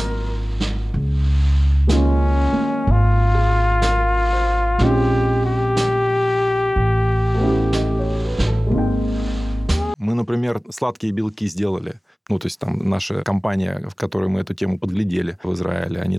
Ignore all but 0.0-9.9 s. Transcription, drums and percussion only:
0, 0, Header, 1, 2, 480
1, 0, Start_track
1, 0, Tempo, 972447
1, 459, Time_signature, 4, 2, 24, 8
1, 4906, End_track
2, 0, Start_track
2, 0, Title_t, "Drums"
2, 298, Note_on_c, 9, 38, 26
2, 347, Note_off_c, 9, 38, 0
2, 454, Note_on_c, 9, 25, 36
2, 933, Note_off_c, 9, 25, 0
2, 933, Note_on_c, 9, 25, 28
2, 933, Note_on_c, 9, 38, 38
2, 933, Note_on_c, 9, 44, 42
2, 983, Note_off_c, 9, 38, 0
2, 983, Note_off_c, 9, 44, 0
2, 1407, Note_off_c, 9, 25, 0
2, 1407, Note_on_c, 9, 25, 34
2, 1884, Note_off_c, 9, 25, 0
2, 1884, Note_on_c, 9, 25, 33
2, 1884, Note_on_c, 9, 38, 37
2, 1884, Note_on_c, 9, 44, 49
2, 1934, Note_off_c, 9, 38, 0
2, 1934, Note_off_c, 9, 44, 0
2, 2364, Note_off_c, 9, 25, 0
2, 2364, Note_on_c, 9, 25, 29
2, 2364, Note_on_c, 9, 38, 25
2, 2413, Note_off_c, 9, 38, 0
2, 2845, Note_off_c, 9, 25, 0
2, 2845, Note_on_c, 9, 25, 32
2, 2845, Note_on_c, 9, 38, 35
2, 2845, Note_on_c, 9, 44, 48
2, 2895, Note_off_c, 9, 38, 0
2, 2895, Note_off_c, 9, 44, 0
2, 3332, Note_off_c, 9, 25, 0
2, 3332, Note_on_c, 9, 25, 26
2, 3814, Note_off_c, 9, 25, 0
2, 3814, Note_on_c, 9, 25, 29
2, 3814, Note_on_c, 9, 38, 37
2, 3814, Note_on_c, 9, 44, 40
2, 3863, Note_off_c, 9, 38, 0
2, 3863, Note_off_c, 9, 44, 0
2, 4140, Note_on_c, 9, 38, 24
2, 4190, Note_off_c, 9, 38, 0
2, 4298, Note_off_c, 9, 25, 0
2, 4298, Note_on_c, 9, 25, 32
2, 4781, Note_off_c, 9, 25, 0
2, 4781, Note_on_c, 9, 25, 29
2, 4781, Note_on_c, 9, 38, 37
2, 4781, Note_on_c, 9, 44, 49
2, 4831, Note_off_c, 9, 38, 0
2, 4831, Note_off_c, 9, 44, 0
2, 4906, Note_off_c, 9, 25, 0
2, 4906, End_track
0, 0, End_of_file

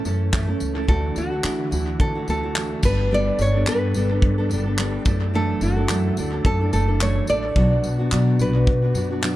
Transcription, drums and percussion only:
0, 0, Header, 1, 2, 480
1, 0, Start_track
1, 0, Key_signature, 2, "major"
1, 0, Tempo, 556070
1, 766, Time_signature, 4, 2, 24, 8
1, 8075, End_track
2, 0, Start_track
2, 0, Title_t, "Drums"
2, 44, Note_on_c, 9, 54, 61
2, 131, Note_off_c, 9, 54, 0
2, 284, Note_on_c, 9, 54, 77
2, 285, Note_on_c, 9, 36, 107
2, 289, Note_on_c, 9, 39, 119
2, 370, Note_off_c, 9, 54, 0
2, 371, Note_off_c, 9, 36, 0
2, 375, Note_off_c, 9, 39, 0
2, 520, Note_on_c, 9, 54, 65
2, 607, Note_off_c, 9, 54, 0
2, 764, Note_on_c, 9, 36, 113
2, 850, Note_off_c, 9, 36, 0
2, 1000, Note_on_c, 9, 54, 62
2, 1087, Note_off_c, 9, 54, 0
2, 1243, Note_on_c, 9, 39, 117
2, 1243, Note_on_c, 9, 54, 85
2, 1329, Note_off_c, 9, 54, 0
2, 1330, Note_off_c, 9, 39, 0
2, 1485, Note_on_c, 9, 54, 66
2, 1572, Note_off_c, 9, 54, 0
2, 1725, Note_on_c, 9, 36, 117
2, 1811, Note_off_c, 9, 36, 0
2, 1966, Note_on_c, 9, 54, 58
2, 2052, Note_off_c, 9, 54, 0
2, 2206, Note_on_c, 9, 54, 76
2, 2208, Note_on_c, 9, 39, 112
2, 2293, Note_off_c, 9, 54, 0
2, 2294, Note_off_c, 9, 39, 0
2, 2440, Note_on_c, 9, 54, 70
2, 2443, Note_on_c, 9, 49, 76
2, 2445, Note_on_c, 9, 36, 104
2, 2526, Note_off_c, 9, 54, 0
2, 2529, Note_off_c, 9, 49, 0
2, 2531, Note_off_c, 9, 36, 0
2, 2923, Note_on_c, 9, 54, 60
2, 3009, Note_off_c, 9, 54, 0
2, 3165, Note_on_c, 9, 54, 83
2, 3166, Note_on_c, 9, 39, 119
2, 3252, Note_off_c, 9, 54, 0
2, 3253, Note_off_c, 9, 39, 0
2, 3404, Note_on_c, 9, 54, 67
2, 3491, Note_off_c, 9, 54, 0
2, 3645, Note_on_c, 9, 36, 114
2, 3732, Note_off_c, 9, 36, 0
2, 3890, Note_on_c, 9, 54, 61
2, 3976, Note_off_c, 9, 54, 0
2, 4126, Note_on_c, 9, 54, 76
2, 4130, Note_on_c, 9, 39, 122
2, 4213, Note_off_c, 9, 54, 0
2, 4216, Note_off_c, 9, 39, 0
2, 4362, Note_on_c, 9, 54, 67
2, 4366, Note_on_c, 9, 36, 112
2, 4448, Note_off_c, 9, 54, 0
2, 4452, Note_off_c, 9, 36, 0
2, 4843, Note_on_c, 9, 54, 58
2, 4929, Note_off_c, 9, 54, 0
2, 5085, Note_on_c, 9, 39, 122
2, 5087, Note_on_c, 9, 54, 87
2, 5171, Note_off_c, 9, 39, 0
2, 5173, Note_off_c, 9, 54, 0
2, 5326, Note_on_c, 9, 54, 62
2, 5412, Note_off_c, 9, 54, 0
2, 5566, Note_on_c, 9, 36, 116
2, 5652, Note_off_c, 9, 36, 0
2, 5808, Note_on_c, 9, 54, 62
2, 5894, Note_off_c, 9, 54, 0
2, 6049, Note_on_c, 9, 39, 120
2, 6049, Note_on_c, 9, 54, 81
2, 6136, Note_off_c, 9, 39, 0
2, 6136, Note_off_c, 9, 54, 0
2, 6278, Note_on_c, 9, 54, 66
2, 6365, Note_off_c, 9, 54, 0
2, 6525, Note_on_c, 9, 36, 114
2, 6611, Note_off_c, 9, 36, 0
2, 6764, Note_on_c, 9, 54, 60
2, 6851, Note_off_c, 9, 54, 0
2, 7008, Note_on_c, 9, 39, 111
2, 7011, Note_on_c, 9, 54, 89
2, 7095, Note_off_c, 9, 39, 0
2, 7097, Note_off_c, 9, 54, 0
2, 7246, Note_on_c, 9, 54, 62
2, 7332, Note_off_c, 9, 54, 0
2, 7486, Note_on_c, 9, 36, 121
2, 7572, Note_off_c, 9, 36, 0
2, 7725, Note_on_c, 9, 54, 64
2, 7811, Note_off_c, 9, 54, 0
2, 7965, Note_on_c, 9, 54, 76
2, 7970, Note_on_c, 9, 39, 121
2, 8051, Note_off_c, 9, 54, 0
2, 8056, Note_off_c, 9, 39, 0
2, 8075, End_track
0, 0, End_of_file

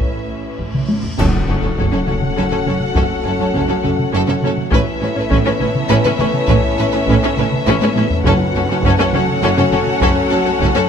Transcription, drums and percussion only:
0, 0, Header, 1, 3, 480
1, 0, Start_track
1, 0, Key_signature, 3, "minor"
1, 0, Tempo, 588813
1, 973, Time_signature, 6, 3, 24, 8
1, 8875, End_track
2, 0, Start_track
2, 0, Title_t, "Taiko and cinematic ensemble drums"
2, 2, Note_on_c, 9, 41, 64
2, 83, Note_off_c, 9, 41, 0
2, 483, Note_on_c, 9, 41, 65
2, 564, Note_off_c, 9, 41, 0
2, 606, Note_on_c, 9, 47, 68
2, 688, Note_off_c, 9, 47, 0
2, 727, Note_on_c, 9, 48, 76
2, 808, Note_off_c, 9, 48, 0
2, 844, Note_on_c, 9, 43, 73
2, 925, Note_off_c, 9, 43, 0
2, 965, Note_on_c, 9, 41, 115
2, 1046, Note_off_c, 9, 41, 0
2, 1449, Note_on_c, 9, 41, 80
2, 1531, Note_off_c, 9, 41, 0
2, 1692, Note_on_c, 9, 47, 64
2, 1773, Note_off_c, 9, 47, 0
2, 1809, Note_on_c, 9, 47, 66
2, 1891, Note_off_c, 9, 47, 0
2, 2052, Note_on_c, 9, 47, 54
2, 2134, Note_off_c, 9, 47, 0
2, 2168, Note_on_c, 9, 47, 66
2, 2250, Note_off_c, 9, 47, 0
2, 2289, Note_on_c, 9, 47, 56
2, 2371, Note_off_c, 9, 47, 0
2, 2407, Note_on_c, 9, 41, 107
2, 2489, Note_off_c, 9, 41, 0
2, 2888, Note_on_c, 9, 41, 77
2, 2969, Note_off_c, 9, 41, 0
2, 3129, Note_on_c, 9, 47, 64
2, 3211, Note_off_c, 9, 47, 0
2, 3252, Note_on_c, 9, 47, 63
2, 3334, Note_off_c, 9, 47, 0
2, 3488, Note_on_c, 9, 47, 59
2, 3569, Note_off_c, 9, 47, 0
2, 3605, Note_on_c, 9, 47, 63
2, 3687, Note_off_c, 9, 47, 0
2, 3730, Note_on_c, 9, 47, 52
2, 3811, Note_off_c, 9, 47, 0
2, 3847, Note_on_c, 9, 41, 118
2, 3929, Note_off_c, 9, 41, 0
2, 4329, Note_on_c, 9, 41, 89
2, 4411, Note_off_c, 9, 41, 0
2, 4567, Note_on_c, 9, 47, 66
2, 4648, Note_off_c, 9, 47, 0
2, 4687, Note_on_c, 9, 47, 73
2, 4769, Note_off_c, 9, 47, 0
2, 4930, Note_on_c, 9, 47, 54
2, 5011, Note_off_c, 9, 47, 0
2, 5046, Note_on_c, 9, 47, 78
2, 5127, Note_off_c, 9, 47, 0
2, 5165, Note_on_c, 9, 47, 62
2, 5246, Note_off_c, 9, 47, 0
2, 5282, Note_on_c, 9, 41, 110
2, 5364, Note_off_c, 9, 41, 0
2, 5763, Note_on_c, 9, 41, 99
2, 5844, Note_off_c, 9, 41, 0
2, 5892, Note_on_c, 9, 37, 50
2, 5974, Note_off_c, 9, 37, 0
2, 6008, Note_on_c, 9, 47, 63
2, 6090, Note_off_c, 9, 47, 0
2, 6131, Note_on_c, 9, 47, 74
2, 6213, Note_off_c, 9, 47, 0
2, 6370, Note_on_c, 9, 48, 106
2, 6452, Note_off_c, 9, 48, 0
2, 6487, Note_on_c, 9, 48, 101
2, 6569, Note_off_c, 9, 48, 0
2, 6605, Note_on_c, 9, 43, 100
2, 6687, Note_off_c, 9, 43, 0
2, 6721, Note_on_c, 9, 41, 117
2, 6802, Note_off_c, 9, 41, 0
2, 7082, Note_on_c, 9, 37, 49
2, 7163, Note_off_c, 9, 37, 0
2, 7200, Note_on_c, 9, 41, 86
2, 7282, Note_off_c, 9, 41, 0
2, 7442, Note_on_c, 9, 47, 70
2, 7524, Note_off_c, 9, 47, 0
2, 7563, Note_on_c, 9, 47, 67
2, 7645, Note_off_c, 9, 47, 0
2, 7807, Note_on_c, 9, 47, 65
2, 7889, Note_off_c, 9, 47, 0
2, 7930, Note_on_c, 9, 47, 65
2, 8011, Note_off_c, 9, 47, 0
2, 8044, Note_on_c, 9, 47, 60
2, 8126, Note_off_c, 9, 47, 0
2, 8162, Note_on_c, 9, 41, 104
2, 8244, Note_off_c, 9, 41, 0
2, 8644, Note_on_c, 9, 41, 91
2, 8726, Note_off_c, 9, 41, 0
2, 8875, End_track
3, 0, Start_track
3, 0, Title_t, "Drums"
3, 972, Note_on_c, 9, 35, 70
3, 972, Note_on_c, 9, 49, 75
3, 1053, Note_off_c, 9, 35, 0
3, 1053, Note_off_c, 9, 49, 0
3, 8875, End_track
0, 0, End_of_file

